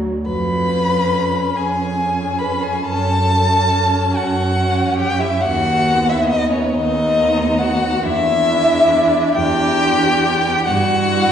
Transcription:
0, 0, Header, 1, 5, 480
1, 0, Start_track
1, 0, Tempo, 859599
1, 154, Time_signature, 12, 3, 24, 8
1, 3034, Tempo, 872093
1, 6268, End_track
2, 0, Start_track
2, 0, Title_t, "Violin"
2, 0, Program_c, 0, 40
2, 143, Note_on_c, 0, 83, 102
2, 874, Note_on_c, 0, 80, 89
2, 882, Note_off_c, 0, 83, 0
2, 1332, Note_on_c, 0, 83, 89
2, 1340, Note_off_c, 0, 80, 0
2, 1468, Note_on_c, 0, 80, 91
2, 1477, Note_off_c, 0, 83, 0
2, 1590, Note_on_c, 0, 81, 120
2, 1598, Note_off_c, 0, 80, 0
2, 2324, Note_on_c, 0, 78, 109
2, 2332, Note_off_c, 0, 81, 0
2, 2789, Note_off_c, 0, 78, 0
2, 2793, Note_on_c, 0, 79, 113
2, 2907, Note_on_c, 0, 76, 102
2, 2915, Note_off_c, 0, 79, 0
2, 3021, Note_on_c, 0, 78, 122
2, 3029, Note_off_c, 0, 76, 0
2, 3397, Note_on_c, 0, 76, 99
2, 3405, Note_off_c, 0, 78, 0
2, 3506, Note_off_c, 0, 76, 0
2, 3510, Note_on_c, 0, 75, 104
2, 3629, Note_off_c, 0, 75, 0
2, 3632, Note_on_c, 0, 73, 82
2, 3754, Note_on_c, 0, 75, 104
2, 3762, Note_off_c, 0, 73, 0
2, 4218, Note_on_c, 0, 78, 103
2, 4226, Note_off_c, 0, 75, 0
2, 4461, Note_on_c, 0, 76, 121
2, 4469, Note_off_c, 0, 78, 0
2, 5185, Note_off_c, 0, 76, 0
2, 5187, Note_on_c, 0, 79, 127
2, 5899, Note_off_c, 0, 79, 0
2, 5907, Note_on_c, 0, 78, 127
2, 6268, Note_off_c, 0, 78, 0
2, 6268, End_track
3, 0, Start_track
3, 0, Title_t, "Violin"
3, 0, Program_c, 1, 40
3, 147, Note_on_c, 1, 71, 97
3, 847, Note_off_c, 1, 71, 0
3, 866, Note_on_c, 1, 68, 88
3, 1342, Note_on_c, 1, 71, 86
3, 1351, Note_off_c, 1, 68, 0
3, 1456, Note_on_c, 1, 68, 87
3, 1464, Note_off_c, 1, 71, 0
3, 1579, Note_on_c, 1, 69, 97
3, 1588, Note_off_c, 1, 68, 0
3, 2304, Note_on_c, 1, 66, 84
3, 2312, Note_off_c, 1, 69, 0
3, 2771, Note_off_c, 1, 66, 0
3, 2774, Note_on_c, 1, 67, 86
3, 2897, Note_on_c, 1, 64, 80
3, 2905, Note_off_c, 1, 67, 0
3, 3024, Note_on_c, 1, 66, 95
3, 3033, Note_off_c, 1, 64, 0
3, 3399, Note_on_c, 1, 64, 86
3, 3407, Note_off_c, 1, 66, 0
3, 3513, Note_on_c, 1, 63, 89
3, 3521, Note_off_c, 1, 64, 0
3, 3624, Note_on_c, 1, 61, 76
3, 3632, Note_off_c, 1, 63, 0
3, 3749, Note_off_c, 1, 61, 0
3, 3754, Note_on_c, 1, 63, 104
3, 4234, Note_on_c, 1, 66, 101
3, 4243, Note_off_c, 1, 63, 0
3, 4465, Note_on_c, 1, 64, 101
3, 4473, Note_off_c, 1, 66, 0
3, 5179, Note_on_c, 1, 67, 122
3, 5187, Note_off_c, 1, 64, 0
3, 5909, Note_on_c, 1, 66, 124
3, 5918, Note_off_c, 1, 67, 0
3, 6268, Note_off_c, 1, 66, 0
3, 6268, End_track
4, 0, Start_track
4, 0, Title_t, "Viola"
4, 0, Program_c, 2, 41
4, 0, Note_on_c, 2, 54, 68
4, 143, Note_off_c, 2, 54, 0
4, 383, Note_on_c, 2, 61, 65
4, 1092, Note_off_c, 2, 61, 0
4, 1107, Note_on_c, 2, 61, 63
4, 1572, Note_off_c, 2, 61, 0
4, 1576, Note_on_c, 2, 61, 67
4, 1819, Note_off_c, 2, 61, 0
4, 1822, Note_on_c, 2, 61, 76
4, 2533, Note_off_c, 2, 61, 0
4, 2545, Note_on_c, 2, 61, 82
4, 3019, Note_off_c, 2, 61, 0
4, 3270, Note_on_c, 2, 59, 77
4, 3975, Note_off_c, 2, 59, 0
4, 3995, Note_on_c, 2, 59, 75
4, 4455, Note_off_c, 2, 59, 0
4, 4458, Note_on_c, 2, 62, 62
4, 4690, Note_off_c, 2, 62, 0
4, 4693, Note_on_c, 2, 62, 87
4, 5410, Note_off_c, 2, 62, 0
4, 5420, Note_on_c, 2, 62, 86
4, 5899, Note_off_c, 2, 62, 0
4, 6143, Note_on_c, 2, 64, 89
4, 6268, Note_off_c, 2, 64, 0
4, 6268, End_track
5, 0, Start_track
5, 0, Title_t, "Cello"
5, 0, Program_c, 3, 42
5, 0, Note_on_c, 3, 38, 71
5, 67, Note_off_c, 3, 38, 0
5, 145, Note_on_c, 3, 41, 85
5, 784, Note_off_c, 3, 41, 0
5, 872, Note_on_c, 3, 41, 72
5, 1503, Note_off_c, 3, 41, 0
5, 1582, Note_on_c, 3, 42, 80
5, 2225, Note_off_c, 3, 42, 0
5, 2311, Note_on_c, 3, 42, 81
5, 2946, Note_off_c, 3, 42, 0
5, 3034, Note_on_c, 3, 39, 89
5, 3672, Note_off_c, 3, 39, 0
5, 3760, Note_on_c, 3, 39, 90
5, 4386, Note_off_c, 3, 39, 0
5, 4470, Note_on_c, 3, 40, 94
5, 5104, Note_off_c, 3, 40, 0
5, 5192, Note_on_c, 3, 40, 99
5, 5830, Note_off_c, 3, 40, 0
5, 5913, Note_on_c, 3, 43, 102
5, 6268, Note_off_c, 3, 43, 0
5, 6268, End_track
0, 0, End_of_file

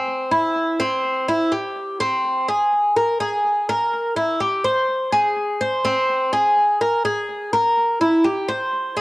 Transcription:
0, 0, Header, 1, 2, 480
1, 0, Start_track
1, 0, Tempo, 480384
1, 76, Time_signature, 4, 2, 24, 8
1, 8994, End_track
2, 0, Start_track
2, 0, Title_t, "Cuban tres"
2, 0, Program_c, 0, 25
2, 0, Note_on_c, 0, 60, 83
2, 302, Note_off_c, 0, 60, 0
2, 314, Note_on_c, 0, 64, 71
2, 781, Note_off_c, 0, 64, 0
2, 796, Note_on_c, 0, 60, 83
2, 1263, Note_off_c, 0, 60, 0
2, 1283, Note_on_c, 0, 64, 76
2, 1513, Note_off_c, 0, 64, 0
2, 1517, Note_on_c, 0, 67, 68
2, 1983, Note_off_c, 0, 67, 0
2, 2001, Note_on_c, 0, 60, 89
2, 2465, Note_off_c, 0, 60, 0
2, 2483, Note_on_c, 0, 68, 73
2, 2946, Note_off_c, 0, 68, 0
2, 2962, Note_on_c, 0, 70, 69
2, 3193, Note_off_c, 0, 70, 0
2, 3200, Note_on_c, 0, 68, 80
2, 3664, Note_off_c, 0, 68, 0
2, 3687, Note_on_c, 0, 70, 83
2, 4148, Note_off_c, 0, 70, 0
2, 4160, Note_on_c, 0, 64, 71
2, 4391, Note_off_c, 0, 64, 0
2, 4399, Note_on_c, 0, 67, 71
2, 4631, Note_off_c, 0, 67, 0
2, 4639, Note_on_c, 0, 72, 83
2, 5103, Note_off_c, 0, 72, 0
2, 5120, Note_on_c, 0, 68, 89
2, 5583, Note_off_c, 0, 68, 0
2, 5603, Note_on_c, 0, 72, 83
2, 5832, Note_off_c, 0, 72, 0
2, 5841, Note_on_c, 0, 60, 89
2, 6304, Note_off_c, 0, 60, 0
2, 6322, Note_on_c, 0, 68, 80
2, 6784, Note_off_c, 0, 68, 0
2, 6805, Note_on_c, 0, 70, 76
2, 7033, Note_off_c, 0, 70, 0
2, 7043, Note_on_c, 0, 68, 74
2, 7505, Note_off_c, 0, 68, 0
2, 7524, Note_on_c, 0, 70, 86
2, 7986, Note_off_c, 0, 70, 0
2, 8002, Note_on_c, 0, 64, 71
2, 8232, Note_off_c, 0, 64, 0
2, 8237, Note_on_c, 0, 67, 71
2, 8470, Note_off_c, 0, 67, 0
2, 8478, Note_on_c, 0, 72, 79
2, 8943, Note_off_c, 0, 72, 0
2, 8960, Note_on_c, 0, 68, 83
2, 8994, Note_off_c, 0, 68, 0
2, 8994, End_track
0, 0, End_of_file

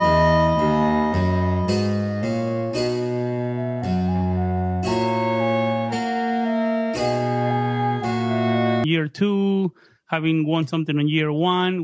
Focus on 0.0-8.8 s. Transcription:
0, 0, Header, 1, 5, 480
1, 0, Start_track
1, 0, Key_signature, 5, "major"
1, 0, Tempo, 1094891
1, 1214, Time_signature, 4, 2, 24, 8
1, 1214, Tempo, 1052632
1, 3982, End_track
2, 0, Start_track
2, 0, Title_t, "Flute"
2, 0, Program_c, 0, 73
2, 0, Note_on_c, 0, 83, 96
2, 735, Note_off_c, 0, 83, 0
2, 974, Note_on_c, 0, 73, 70
2, 1213, Note_on_c, 0, 75, 56
2, 1220, Note_off_c, 0, 73, 0
2, 1571, Note_off_c, 0, 75, 0
2, 1574, Note_on_c, 0, 76, 72
2, 1693, Note_on_c, 0, 78, 64
2, 1700, Note_off_c, 0, 76, 0
2, 1814, Note_on_c, 0, 80, 65
2, 1821, Note_off_c, 0, 78, 0
2, 1935, Note_off_c, 0, 80, 0
2, 1937, Note_on_c, 0, 78, 73
2, 2175, Note_on_c, 0, 82, 77
2, 2182, Note_off_c, 0, 78, 0
2, 2415, Note_on_c, 0, 80, 73
2, 2422, Note_off_c, 0, 82, 0
2, 2654, Note_on_c, 0, 78, 78
2, 2660, Note_off_c, 0, 80, 0
2, 2894, Note_on_c, 0, 76, 89
2, 2901, Note_off_c, 0, 78, 0
2, 3132, Note_off_c, 0, 76, 0
2, 3135, Note_on_c, 0, 75, 79
2, 3374, Note_on_c, 0, 80, 81
2, 3381, Note_off_c, 0, 75, 0
2, 3610, Note_on_c, 0, 78, 71
2, 3617, Note_off_c, 0, 80, 0
2, 3727, Note_off_c, 0, 78, 0
2, 3730, Note_on_c, 0, 76, 76
2, 3852, Note_on_c, 0, 75, 93
2, 3859, Note_off_c, 0, 76, 0
2, 3982, Note_off_c, 0, 75, 0
2, 3982, End_track
3, 0, Start_track
3, 0, Title_t, "Violin"
3, 0, Program_c, 1, 40
3, 0, Note_on_c, 1, 75, 87
3, 957, Note_off_c, 1, 75, 0
3, 2175, Note_on_c, 1, 73, 70
3, 2636, Note_off_c, 1, 73, 0
3, 2652, Note_on_c, 1, 70, 65
3, 3124, Note_off_c, 1, 70, 0
3, 3136, Note_on_c, 1, 68, 73
3, 3618, Note_on_c, 1, 66, 68
3, 3625, Note_off_c, 1, 68, 0
3, 3982, Note_off_c, 1, 66, 0
3, 3982, End_track
4, 0, Start_track
4, 0, Title_t, "Harpsichord"
4, 0, Program_c, 2, 6
4, 0, Note_on_c, 2, 63, 47
4, 0, Note_on_c, 2, 66, 44
4, 0, Note_on_c, 2, 71, 55
4, 16, Note_on_c, 2, 40, 61
4, 123, Note_off_c, 2, 63, 0
4, 124, Note_off_c, 2, 66, 0
4, 125, Note_off_c, 2, 71, 0
4, 240, Note_off_c, 2, 40, 0
4, 260, Note_on_c, 2, 39, 48
4, 481, Note_off_c, 2, 39, 0
4, 500, Note_on_c, 2, 42, 56
4, 720, Note_off_c, 2, 42, 0
4, 738, Note_on_c, 2, 44, 53
4, 738, Note_on_c, 2, 63, 50
4, 739, Note_on_c, 2, 66, 47
4, 742, Note_on_c, 2, 71, 49
4, 959, Note_off_c, 2, 44, 0
4, 978, Note_on_c, 2, 46, 58
4, 1081, Note_off_c, 2, 63, 0
4, 1082, Note_off_c, 2, 66, 0
4, 1084, Note_off_c, 2, 71, 0
4, 1197, Note_off_c, 2, 46, 0
4, 1199, Note_on_c, 2, 63, 37
4, 1205, Note_on_c, 2, 66, 36
4, 1213, Note_on_c, 2, 71, 36
4, 1219, Note_on_c, 2, 47, 40
4, 1681, Note_off_c, 2, 47, 0
4, 1701, Note_on_c, 2, 42, 50
4, 2149, Note_off_c, 2, 63, 0
4, 2152, Note_off_c, 2, 66, 0
4, 2154, Note_on_c, 2, 64, 41
4, 2156, Note_off_c, 2, 71, 0
4, 2159, Note_off_c, 2, 42, 0
4, 2162, Note_on_c, 2, 66, 41
4, 2169, Note_on_c, 2, 73, 43
4, 2175, Note_on_c, 2, 46, 45
4, 2636, Note_off_c, 2, 46, 0
4, 2652, Note_on_c, 2, 58, 49
4, 3106, Note_off_c, 2, 64, 0
4, 3110, Note_off_c, 2, 66, 0
4, 3113, Note_off_c, 2, 73, 0
4, 3114, Note_on_c, 2, 63, 42
4, 3115, Note_off_c, 2, 58, 0
4, 3121, Note_on_c, 2, 66, 38
4, 3127, Note_on_c, 2, 71, 42
4, 3135, Note_on_c, 2, 47, 45
4, 3597, Note_off_c, 2, 47, 0
4, 3616, Note_on_c, 2, 46, 55
4, 3982, Note_off_c, 2, 46, 0
4, 3982, Note_off_c, 2, 63, 0
4, 3982, Note_off_c, 2, 66, 0
4, 3982, Note_off_c, 2, 71, 0
4, 3982, End_track
5, 0, Start_track
5, 0, Title_t, "Cello"
5, 0, Program_c, 3, 42
5, 13, Note_on_c, 3, 40, 67
5, 251, Note_off_c, 3, 40, 0
5, 256, Note_on_c, 3, 39, 81
5, 495, Note_on_c, 3, 42, 69
5, 502, Note_off_c, 3, 39, 0
5, 732, Note_off_c, 3, 42, 0
5, 735, Note_on_c, 3, 44, 60
5, 973, Note_on_c, 3, 46, 58
5, 980, Note_off_c, 3, 44, 0
5, 1211, Note_off_c, 3, 46, 0
5, 1214, Note_on_c, 3, 47, 53
5, 1696, Note_on_c, 3, 42, 57
5, 1703, Note_off_c, 3, 47, 0
5, 2175, Note_off_c, 3, 42, 0
5, 2177, Note_on_c, 3, 46, 61
5, 2654, Note_on_c, 3, 58, 52
5, 2661, Note_off_c, 3, 46, 0
5, 3133, Note_off_c, 3, 58, 0
5, 3135, Note_on_c, 3, 47, 62
5, 3606, Note_off_c, 3, 47, 0
5, 3616, Note_on_c, 3, 46, 74
5, 3982, Note_off_c, 3, 46, 0
5, 3982, End_track
0, 0, End_of_file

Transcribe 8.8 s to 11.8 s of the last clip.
year two, having won something on year one.